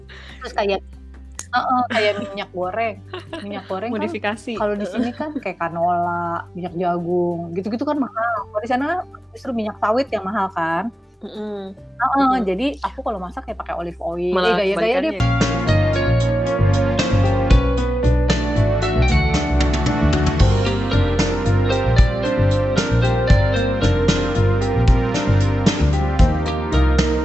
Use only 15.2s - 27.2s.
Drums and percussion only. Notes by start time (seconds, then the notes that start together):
15.41 snare, closed hi-hat
15.67 closed hi-hat
15.93 closed hi-hat
16.20 closed hi-hat
16.46 closed hi-hat
16.73 closed hi-hat
16.99 snare, closed hi-hat
17.25 closed hi-hat
17.50 kick, closed hi-hat
17.77 closed hi-hat
18.04 closed hi-hat
18.30 snare, closed hi-hat
18.56 closed hi-hat
18.81 closed hi-hat
19.08 closed hi-hat
19.34 snare
19.60 high tom
19.73 high tom
19.86 mid tom
20.13 floor tom
20.26 floor tom
20.39 kick, crash
20.66 closed hi-hat
20.93 closed hi-hat
21.19 snare, closed hi-hat
21.45 closed hi-hat
21.72 closed hi-hat
21.98 kick, closed hi-hat
22.25 closed hi-hat
22.51 closed hi-hat
22.77 snare, closed hi-hat
23.04 closed hi-hat
23.30 kick, closed hi-hat
23.56 closed hi-hat
23.83 snare, closed hi-hat
24.08 snare, closed hi-hat
24.35 closed hi-hat
24.61 closed hi-hat
24.87 kick, closed hi-hat
25.14 snare, closed hi-hat
25.40 closed hi-hat
25.66 snare, closed hi-hat
25.93 closed hi-hat
26.19 kick, closed hi-hat
26.46 closed hi-hat
26.72 closed hi-hat
26.98 snare, closed hi-hat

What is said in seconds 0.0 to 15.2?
Terus kayak Heeh, kayak minyak goreng. Minyak goreng kan Modifikasi. kalau di sini kan kayak canola minyak jagung gitu-gitu kan mahal. Kalau di sana justru minyak sawit yang mahal kan Mm-mm. Heeh, Mm-mm. jadi aku kalau masak kayak pakai olive oil Malah eh, gaya-gaya deh ya.